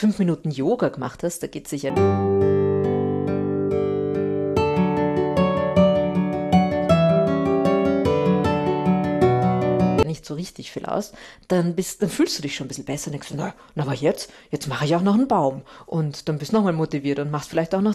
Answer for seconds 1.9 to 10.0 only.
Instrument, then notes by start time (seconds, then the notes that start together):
nylon-string guitar
1.96 G2 G4
2.41 D3
2.84 B3
3.27 G3
3.71 D3
4.15 G3
4.57 D3 A4
4.76 F#3
4.97 D4
5.17 F#4
5.37 F#3 C#5
5.57 D4
5.76 F#3 D5
5.95 D4
6.15 F#3
6.33 F#4
6.52 F#3 F#5
6.71 D4
6.89 E3 E5
7.09 G3
7.27 C#4
7.45 G4
7.65 G3 C#5
7.85 C#4
8.05 D3 B4
8.26 F#3
8.44 D4 A4
8.66 F#4
8.86 F#3
9.04 D4
9.21 B2 F#4
9.42 F#3
9.61 D4
9.80 F#3
9.98 B3 A4